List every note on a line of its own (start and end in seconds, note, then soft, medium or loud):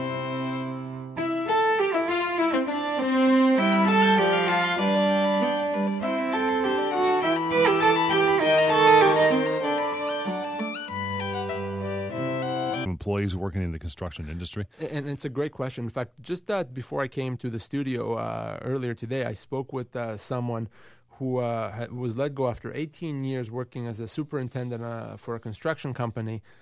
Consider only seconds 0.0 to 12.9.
0.00 0.95 C3 soft
0.00 0.97 C4 soft
0.00 0.98 E4 soft
0.00 0.55 C5 medium
1.17 1.25 E4 medium
1.17 1.46 E4 medium
1.17 1.26 E4 medium
1.17 1.51 E5 medium
1.48 1.80 A4 medium
1.48 1.56 A4 medium
1.48 1.81 A4 medium
1.48 1.79 A5 medium
1.78 1.95 G4 medium
1.78 1.96 G4 medium
1.78 1.86 G4 medium
1.78 1.86 G5 medium
1.93 2.10 E4 medium
1.93 2.00 E4 medium
1.93 2.07 E4 medium
1.93 2.00 E5 medium
2.08 2.39 F4 medium
2.08 2.38 F4 medium
2.08 2.17 F5 medium
2.38 2.57 E4 medium
2.38 2.55 E4 medium
2.38 2.44 E4 medium
2.38 2.54 E5 medium
2.53 2.59 C4 medium
2.53 2.67 C4 medium
2.53 2.69 C4 medium
2.53 2.60 C5 soft
2.67 2.75 D4 medium
2.67 3.00 D4 medium
2.67 2.77 D4 medium
2.67 3.01 D5 medium
2.97 3.56 C4 medium
2.97 3.60 C4 medium
2.97 3.57 C4 medium
2.97 3.60 C5 medium
3.57 4.20 G3 medium
3.57 3.87 E4 medium
3.57 3.90 E5 medium
3.57 3.74 G5 medium
3.72 3.90 B5 medium
3.88 4.19 A4 loud
3.88 4.18 A5 loud
3.88 4.04 E6 medium
4.03 4.18 G6 medium
4.18 4.79 F3 medium
4.18 4.49 G4 medium
4.18 4.34 D5 medium
4.18 4.49 G5 medium
4.32 4.49 F5 medium
4.48 4.78 F4 medium
4.48 4.80 F5 medium
4.48 4.65 A5 medium
4.64 4.77 C6 medium
4.78 5.34 G3 medium
4.78 5.71 D4 medium
4.78 4.96 B4 medium
4.78 5.72 D5 medium
4.95 5.11 D5 medium
5.09 5.26 G5 medium
5.24 5.44 B5 medium
5.41 5.49 B3 medium
5.41 5.60 G5 medium
5.58 5.75 D5 soft
5.73 6.03 G3 medium
5.73 5.88 B4 soft
5.87 6.01 D5 medium
6.02 6.67 C4 medium
6.02 6.34 E4 medium
6.02 6.19 C5 medium
6.02 6.11 E5 medium
6.17 6.34 E5 medium
6.32 6.65 A4 medium
6.32 6.50 G5 medium
6.32 6.40 A5 medium
6.48 6.62 C6 medium
6.63 7.24 D3 medium
6.63 6.92 G4 medium
6.63 6.79 C5 medium
6.63 6.93 G5 medium
6.78 6.94 D5 medium
6.93 7.22 F#4 medium
6.93 7.09 F#5 medium
6.93 7.22 F#5 medium
7.07 7.22 A5 medium
7.22 8.39 E3 medium
7.22 7.30 E4 medium
7.22 7.30 E5 medium
7.22 7.37 G5 medium
7.36 7.52 B5 medium
7.51 7.68 B4 loud
7.51 7.67 B5 medium
7.51 7.68 D6 medium
7.66 7.80 G4 medium
7.66 7.82 G5 medium
7.66 7.84 E6 medium
7.80 7.89 A4 loud
7.80 8.09 A5 loud
7.80 7.97 D6 medium
7.96 8.14 B5 medium
8.10 8.41 G4 loud
8.10 8.18 G5 loud
8.10 8.29 G5 medium
8.27 8.42 B5 medium
8.40 9.61 D#3 medium
8.40 8.70 D#4 medium
8.40 8.71 D#5 loud
8.40 8.59 G5 medium
8.57 8.73 A#5 medium
8.70 9.02 A4 loud
8.70 9.03 A5 loud
8.70 8.88 C#6 medium
8.87 9.02 D#6 medium
9.01 9.15 G4 loud
9.01 9.15 G5 medium
9.01 9.17 C#6 medium
9.16 9.30 D#4 medium
9.16 9.34 D#5 medium
9.16 9.33 A#5 medium
9.31 9.39 C4 medium
9.31 9.65 C5 medium
9.31 9.48 G5 medium
9.46 9.61 A#5 medium
9.62 10.19 D3 medium
9.62 10.56 D4 medium
9.62 10.59 D5 medium
9.62 9.79 G5 medium
9.78 9.95 B5 medium
9.93 10.11 D6 soft
10.09 10.26 G6 soft
10.26 10.34 F#3 medium
10.26 10.45 F#5 soft
10.44 10.61 A5 soft
10.59 10.67 A3 medium
10.59 10.77 D6 soft
10.76 10.89 F#6 soft
10.89 11.44 G2 soft
10.89 12.09 B4 medium
10.89 11.21 B5 medium
11.20 11.81 G4 soft
11.20 11.34 G5 medium
11.34 11.41 F#5 medium
11.49 12.05 G2 soft
11.49 11.57 E5 medium
11.81 12.12 G4 soft
11.81 12.11 D5 soft
12.12 12.66 C3 soft
12.12 12.42 E4 soft
12.12 12.75 C5 soft
12.12 12.44 E5 medium
12.42 12.86 E4 soft
12.42 12.75 F#5 medium
12.72 12.86 C3 medium
12.72 12.86 D5 medium
12.72 12.86 G5 medium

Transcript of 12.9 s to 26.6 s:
employees working in the construction industry? And it's a great question. In fact, just that before I came to the studio uh, earlier today, I spoke with uh, someone who uh, was let go after 18 years working as a superintendent uh, for a construction company.